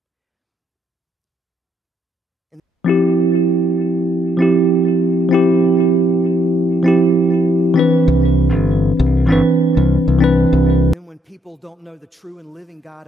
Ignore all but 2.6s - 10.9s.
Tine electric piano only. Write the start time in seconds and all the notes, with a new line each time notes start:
2.84 F3 C4 E4
2.89 G4
4.37 F3 C4 E4
4.42 G4
5.29 F3 C4 E4
5.34 G4
6.83 F3 C4 E4
6.88 G4
7.74 E3 C4 D4
7.79 B4
9.27 E3 C4 D4
9.32 B4
10.19 E3 C4 D4
10.24 B4